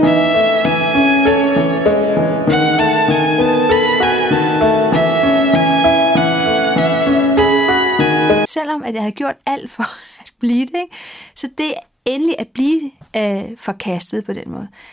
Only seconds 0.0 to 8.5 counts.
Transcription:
0, 0, Header, 1, 3, 480
1, 0, Start_track
1, 0, Tempo, 612245
1, 19, Time_signature, 4, 2, 24, 8
1, 6630, End_track
2, 0, Start_track
2, 0, Title_t, "Violin"
2, 0, Program_c, 0, 40
2, 28, Note_on_c, 0, 76, 111
2, 516, Note_on_c, 0, 80, 111
2, 527, Note_off_c, 0, 76, 0
2, 993, Note_on_c, 0, 73, 91
2, 1005, Note_off_c, 0, 80, 0
2, 1466, Note_off_c, 0, 73, 0
2, 1960, Note_on_c, 0, 78, 111
2, 2187, Note_on_c, 0, 81, 103
2, 2198, Note_off_c, 0, 78, 0
2, 2434, Note_on_c, 0, 80, 101
2, 2446, Note_off_c, 0, 81, 0
2, 2676, Note_on_c, 0, 81, 99
2, 2687, Note_off_c, 0, 80, 0
2, 2911, Note_on_c, 0, 83, 120
2, 2923, Note_off_c, 0, 81, 0
2, 3155, Note_on_c, 0, 80, 105
2, 3167, Note_off_c, 0, 83, 0
2, 3389, Note_on_c, 0, 81, 104
2, 3401, Note_off_c, 0, 80, 0
2, 3744, Note_off_c, 0, 81, 0
2, 3872, Note_on_c, 0, 76, 114
2, 4350, Note_on_c, 0, 80, 107
2, 4362, Note_off_c, 0, 76, 0
2, 4833, Note_on_c, 0, 78, 108
2, 4845, Note_off_c, 0, 80, 0
2, 5314, Note_on_c, 0, 76, 97
2, 5326, Note_off_c, 0, 78, 0
2, 5667, Note_off_c, 0, 76, 0
2, 5782, Note_on_c, 0, 83, 119
2, 6271, Note_on_c, 0, 80, 100
2, 6283, Note_off_c, 0, 83, 0
2, 6630, Note_off_c, 0, 80, 0
2, 6630, End_track
3, 0, Start_track
3, 0, Title_t, "Upright piano"
3, 0, Program_c, 1, 0
3, 0, Control_c, 1, 64, 127
3, 23, Note_on_c, 1, 52, 80
3, 30, Control_c, 1, 64, 0
3, 149, Control_c, 1, 64, 127
3, 158, Note_off_c, 1, 52, 0
3, 269, Note_on_c, 1, 57, 74
3, 492, Note_off_c, 1, 57, 0
3, 508, Note_on_c, 1, 52, 76
3, 640, Note_off_c, 1, 52, 0
3, 742, Note_on_c, 1, 61, 79
3, 877, Note_off_c, 1, 61, 0
3, 983, Note_on_c, 1, 69, 95
3, 1209, Note_off_c, 1, 69, 0
3, 1225, Note_on_c, 1, 52, 73
3, 1450, Note_off_c, 1, 52, 0
3, 1456, Note_on_c, 1, 56, 102
3, 1685, Note_off_c, 1, 56, 0
3, 1699, Note_on_c, 1, 52, 73
3, 1836, Note_off_c, 1, 52, 0
3, 1939, Note_on_c, 1, 51, 86
3, 1951, Control_c, 1, 64, 0
3, 2076, Note_off_c, 1, 51, 0
3, 2105, Control_c, 1, 64, 127
3, 2178, Note_on_c, 1, 57, 72
3, 2407, Note_off_c, 1, 57, 0
3, 2416, Note_on_c, 1, 51, 74
3, 2554, Note_off_c, 1, 51, 0
3, 2652, Note_on_c, 1, 59, 80
3, 2792, Note_off_c, 1, 59, 0
3, 2895, Note_on_c, 1, 69, 99
3, 3125, Note_off_c, 1, 69, 0
3, 3137, Note_on_c, 1, 66, 73
3, 3366, Note_off_c, 1, 66, 0
3, 3376, Note_on_c, 1, 51, 73
3, 3514, Note_off_c, 1, 51, 0
3, 3613, Note_on_c, 1, 57, 105
3, 3753, Note_off_c, 1, 57, 0
3, 3859, Note_on_c, 1, 52, 86
3, 3869, Control_c, 1, 64, 0
3, 3989, Control_c, 1, 64, 127
3, 4087, Note_off_c, 1, 52, 0
3, 4099, Note_on_c, 1, 61, 78
3, 4236, Note_off_c, 1, 61, 0
3, 4338, Note_on_c, 1, 52, 78
3, 4567, Note_off_c, 1, 52, 0
3, 4579, Note_on_c, 1, 64, 106
3, 4807, Note_off_c, 1, 64, 0
3, 4823, Note_on_c, 1, 52, 79
3, 4958, Note_off_c, 1, 52, 0
3, 5063, Note_on_c, 1, 57, 71
3, 5289, Note_off_c, 1, 57, 0
3, 5300, Note_on_c, 1, 52, 75
3, 5436, Note_off_c, 1, 52, 0
3, 5539, Note_on_c, 1, 61, 77
3, 5676, Note_off_c, 1, 61, 0
3, 5780, Note_on_c, 1, 68, 108
3, 5791, Control_c, 1, 64, 0
3, 5914, Control_c, 1, 64, 127
3, 6007, Note_off_c, 1, 68, 0
3, 6024, Note_on_c, 1, 66, 78
3, 6250, Note_off_c, 1, 66, 0
3, 6263, Note_on_c, 1, 51, 77
3, 6398, Note_off_c, 1, 51, 0
3, 6504, Note_on_c, 1, 56, 111
3, 6630, Note_off_c, 1, 56, 0
3, 6630, End_track
0, 0, End_of_file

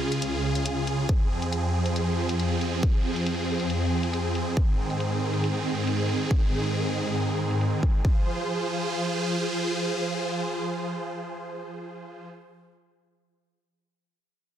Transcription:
0, 0, Header, 1, 3, 480
1, 0, Start_track
1, 0, Key_signature, -4, "minor"
1, 0, Tempo, 434783
1, 1203, Time_signature, 4, 2, 24, 8
1, 16085, End_track
2, 0, Start_track
2, 0, Title_t, "Supersaw synth"
2, 0, Program_c, 0, 81
2, 0, Note_on_c, 0, 37, 71
2, 0, Note_on_c, 0, 49, 66
2, 0, Note_on_c, 0, 65, 69
2, 0, Note_on_c, 0, 68, 71
2, 1166, Note_off_c, 0, 37, 0
2, 1166, Note_off_c, 0, 49, 0
2, 1166, Note_off_c, 0, 65, 0
2, 1205, Note_on_c, 0, 41, 73
2, 1205, Note_on_c, 0, 60, 67
2, 1206, Note_on_c, 0, 53, 67
2, 5000, Note_off_c, 0, 68, 0
2, 5006, Note_off_c, 0, 41, 0
2, 5006, Note_off_c, 0, 53, 0
2, 5045, Note_on_c, 0, 44, 72
2, 5045, Note_on_c, 0, 68, 86
2, 5046, Note_on_c, 0, 51, 70
2, 8840, Note_off_c, 0, 60, 0
2, 8846, Note_off_c, 0, 44, 0
2, 8846, Note_off_c, 0, 51, 0
2, 8846, Note_off_c, 0, 68, 0
2, 8885, Note_on_c, 0, 53, 75
2, 8885, Note_on_c, 0, 65, 69
2, 8885, Note_on_c, 0, 68, 65
2, 8885, Note_on_c, 0, 72, 83
2, 13563, Note_off_c, 0, 53, 0
2, 13563, Note_off_c, 0, 65, 0
2, 13563, Note_off_c, 0, 68, 0
2, 13563, Note_off_c, 0, 72, 0
2, 16085, End_track
3, 0, Start_track
3, 0, Title_t, "Drums"
3, 131, Note_on_c, 9, 42, 49
3, 241, Note_off_c, 9, 42, 0
3, 244, Note_on_c, 9, 42, 69
3, 354, Note_off_c, 9, 42, 0
3, 611, Note_on_c, 9, 42, 51
3, 722, Note_off_c, 9, 42, 0
3, 724, Note_on_c, 9, 42, 74
3, 835, Note_off_c, 9, 42, 0
3, 964, Note_on_c, 9, 42, 46
3, 1075, Note_off_c, 9, 42, 0
3, 1204, Note_on_c, 9, 42, 71
3, 1205, Note_on_c, 9, 36, 113
3, 1315, Note_off_c, 9, 36, 0
3, 1315, Note_off_c, 9, 42, 0
3, 1570, Note_on_c, 9, 42, 45
3, 1681, Note_off_c, 9, 42, 0
3, 1684, Note_on_c, 9, 42, 72
3, 1794, Note_off_c, 9, 42, 0
3, 2050, Note_on_c, 9, 42, 44
3, 2160, Note_off_c, 9, 42, 0
3, 2164, Note_on_c, 9, 42, 68
3, 2274, Note_off_c, 9, 42, 0
3, 2531, Note_on_c, 9, 42, 48
3, 2641, Note_off_c, 9, 42, 0
3, 2644, Note_on_c, 9, 42, 68
3, 2754, Note_off_c, 9, 42, 0
3, 2885, Note_on_c, 9, 42, 46
3, 2995, Note_off_c, 9, 42, 0
3, 3124, Note_on_c, 9, 42, 73
3, 3125, Note_on_c, 9, 36, 105
3, 3235, Note_off_c, 9, 36, 0
3, 3235, Note_off_c, 9, 42, 0
3, 3491, Note_on_c, 9, 42, 45
3, 3601, Note_off_c, 9, 42, 0
3, 3604, Note_on_c, 9, 42, 72
3, 3715, Note_off_c, 9, 42, 0
3, 3971, Note_on_c, 9, 42, 46
3, 4081, Note_off_c, 9, 42, 0
3, 4084, Note_on_c, 9, 42, 67
3, 4194, Note_off_c, 9, 42, 0
3, 4451, Note_on_c, 9, 42, 46
3, 4561, Note_off_c, 9, 42, 0
3, 4565, Note_on_c, 9, 42, 68
3, 4675, Note_off_c, 9, 42, 0
3, 4804, Note_on_c, 9, 42, 45
3, 4915, Note_off_c, 9, 42, 0
3, 5044, Note_on_c, 9, 36, 108
3, 5044, Note_on_c, 9, 42, 76
3, 5154, Note_off_c, 9, 42, 0
3, 5155, Note_off_c, 9, 36, 0
3, 5411, Note_on_c, 9, 42, 43
3, 5521, Note_off_c, 9, 42, 0
3, 5524, Note_on_c, 9, 42, 73
3, 5634, Note_off_c, 9, 42, 0
3, 5890, Note_on_c, 9, 42, 45
3, 6000, Note_off_c, 9, 42, 0
3, 6004, Note_on_c, 9, 42, 66
3, 6114, Note_off_c, 9, 42, 0
3, 6371, Note_on_c, 9, 42, 48
3, 6482, Note_off_c, 9, 42, 0
3, 6484, Note_on_c, 9, 42, 69
3, 6595, Note_off_c, 9, 42, 0
3, 6724, Note_on_c, 9, 42, 48
3, 6835, Note_off_c, 9, 42, 0
3, 6964, Note_on_c, 9, 36, 107
3, 6964, Note_on_c, 9, 42, 76
3, 7074, Note_off_c, 9, 42, 0
3, 7075, Note_off_c, 9, 36, 0
3, 7330, Note_on_c, 9, 42, 44
3, 7440, Note_off_c, 9, 42, 0
3, 7443, Note_on_c, 9, 42, 74
3, 7554, Note_off_c, 9, 42, 0
3, 7810, Note_on_c, 9, 42, 48
3, 7921, Note_off_c, 9, 42, 0
3, 7923, Note_on_c, 9, 42, 69
3, 8034, Note_off_c, 9, 42, 0
3, 8290, Note_on_c, 9, 42, 52
3, 8401, Note_off_c, 9, 42, 0
3, 8403, Note_on_c, 9, 42, 74
3, 8514, Note_off_c, 9, 42, 0
3, 8644, Note_on_c, 9, 36, 54
3, 8644, Note_on_c, 9, 42, 48
3, 8754, Note_off_c, 9, 36, 0
3, 8754, Note_off_c, 9, 42, 0
3, 8884, Note_on_c, 9, 36, 104
3, 8994, Note_off_c, 9, 36, 0
3, 16085, End_track
0, 0, End_of_file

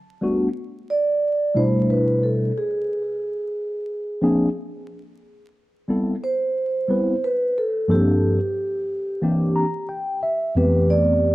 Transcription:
0, 0, Header, 1, 3, 480
1, 0, Start_track
1, 0, Key_signature, 1, "major"
1, 0, Tempo, 666667
1, 1842, Time_signature, 4, 2, 24, 8
1, 8168, End_track
2, 0, Start_track
2, 0, Title_t, "Vibraphone"
2, 0, Program_c, 0, 11
2, 649, Note_on_c, 0, 74, 102
2, 1129, Note_on_c, 0, 72, 91
2, 1140, Note_off_c, 0, 74, 0
2, 1370, Note_on_c, 0, 71, 96
2, 1373, Note_off_c, 0, 72, 0
2, 1608, Note_on_c, 0, 69, 73
2, 1613, Note_off_c, 0, 71, 0
2, 1853, Note_off_c, 0, 69, 0
2, 1855, Note_on_c, 0, 68, 81
2, 3260, Note_off_c, 0, 68, 0
2, 4490, Note_on_c, 0, 72, 98
2, 5215, Note_on_c, 0, 71, 99
2, 5228, Note_off_c, 0, 72, 0
2, 5456, Note_off_c, 0, 71, 0
2, 5458, Note_on_c, 0, 69, 84
2, 5674, Note_off_c, 0, 69, 0
2, 5698, Note_on_c, 0, 67, 81
2, 7101, Note_off_c, 0, 67, 0
2, 7610, Note_on_c, 0, 71, 84
2, 7849, Note_on_c, 0, 74, 95
2, 7854, Note_off_c, 0, 71, 0
2, 8168, Note_off_c, 0, 74, 0
2, 8168, End_track
3, 0, Start_track
3, 0, Title_t, "Tine electric piano"
3, 0, Program_c, 1, 4
3, 153, Note_on_c, 1, 55, 73
3, 157, Note_on_c, 1, 57, 66
3, 163, Note_on_c, 1, 59, 68
3, 166, Note_on_c, 1, 62, 65
3, 168, Note_on_c, 1, 66, 81
3, 338, Note_off_c, 1, 55, 0
3, 340, Note_off_c, 1, 57, 0
3, 343, Note_off_c, 1, 59, 0
3, 345, Note_off_c, 1, 62, 0
3, 346, Note_off_c, 1, 66, 0
3, 1112, Note_on_c, 1, 55, 73
3, 1117, Note_on_c, 1, 57, 67
3, 1120, Note_on_c, 1, 47, 64
3, 1125, Note_on_c, 1, 62, 67
3, 1130, Note_on_c, 1, 64, 79
3, 1797, Note_off_c, 1, 55, 0
3, 1800, Note_off_c, 1, 57, 0
3, 1801, Note_off_c, 1, 47, 0
3, 1804, Note_off_c, 1, 62, 0
3, 1806, Note_off_c, 1, 64, 0
3, 3035, Note_on_c, 1, 53, 86
3, 3039, Note_on_c, 1, 58, 75
3, 3044, Note_on_c, 1, 60, 73
3, 3047, Note_on_c, 1, 62, 77
3, 3052, Note_on_c, 1, 68, 96
3, 3219, Note_off_c, 1, 53, 0
3, 3221, Note_off_c, 1, 58, 0
3, 3223, Note_off_c, 1, 60, 0
3, 3225, Note_off_c, 1, 62, 0
3, 3227, Note_off_c, 1, 68, 0
3, 4234, Note_on_c, 1, 55, 71
3, 4240, Note_on_c, 1, 59, 65
3, 4243, Note_on_c, 1, 60, 61
3, 4244, Note_on_c, 1, 64, 58
3, 4250, Note_on_c, 1, 69, 74
3, 4418, Note_off_c, 1, 55, 0
3, 4421, Note_off_c, 1, 59, 0
3, 4423, Note_off_c, 1, 60, 0
3, 4424, Note_off_c, 1, 64, 0
3, 4426, Note_off_c, 1, 69, 0
3, 4953, Note_on_c, 1, 55, 65
3, 4959, Note_on_c, 1, 59, 61
3, 4962, Note_on_c, 1, 60, 60
3, 4966, Note_on_c, 1, 64, 58
3, 4971, Note_on_c, 1, 71, 73
3, 5138, Note_off_c, 1, 55, 0
3, 5141, Note_off_c, 1, 59, 0
3, 5143, Note_off_c, 1, 60, 0
3, 5144, Note_off_c, 1, 64, 0
3, 5147, Note_off_c, 1, 71, 0
3, 5672, Note_on_c, 1, 43, 75
3, 5677, Note_on_c, 1, 53, 68
3, 5681, Note_on_c, 1, 58, 65
3, 5682, Note_on_c, 1, 60, 72
3, 5687, Note_on_c, 1, 62, 70
3, 5689, Note_on_c, 1, 69, 81
3, 6030, Note_off_c, 1, 43, 0
3, 6032, Note_off_c, 1, 53, 0
3, 6034, Note_off_c, 1, 58, 0
3, 6035, Note_off_c, 1, 60, 0
3, 6037, Note_off_c, 1, 62, 0
3, 6038, Note_off_c, 1, 69, 0
3, 6636, Note_on_c, 1, 52, 76
3, 6639, Note_on_c, 1, 58, 72
3, 6645, Note_on_c, 1, 60, 71
3, 6647, Note_on_c, 1, 62, 70
3, 6652, Note_on_c, 1, 67, 86
3, 6881, Note_on_c, 1, 82, 65
3, 6935, Note_off_c, 1, 52, 0
3, 6937, Note_off_c, 1, 58, 0
3, 6940, Note_off_c, 1, 60, 0
3, 6941, Note_off_c, 1, 62, 0
3, 6944, Note_off_c, 1, 67, 0
3, 7105, Note_off_c, 1, 82, 0
3, 7120, Note_on_c, 1, 79, 66
3, 7344, Note_off_c, 1, 79, 0
3, 7364, Note_on_c, 1, 76, 74
3, 7587, Note_off_c, 1, 76, 0
3, 7596, Note_on_c, 1, 41, 65
3, 7601, Note_on_c, 1, 52, 62
3, 7604, Note_on_c, 1, 56, 48
3, 7607, Note_on_c, 1, 59, 65
3, 7609, Note_on_c, 1, 60, 60
3, 7613, Note_on_c, 1, 67, 73
3, 7652, Note_on_c, 1, 57, 60
3, 7658, Note_off_c, 1, 56, 0
3, 8168, Note_off_c, 1, 41, 0
3, 8168, Note_off_c, 1, 52, 0
3, 8168, Note_off_c, 1, 57, 0
3, 8168, Note_off_c, 1, 59, 0
3, 8168, Note_off_c, 1, 60, 0
3, 8168, Note_off_c, 1, 67, 0
3, 8168, End_track
0, 0, End_of_file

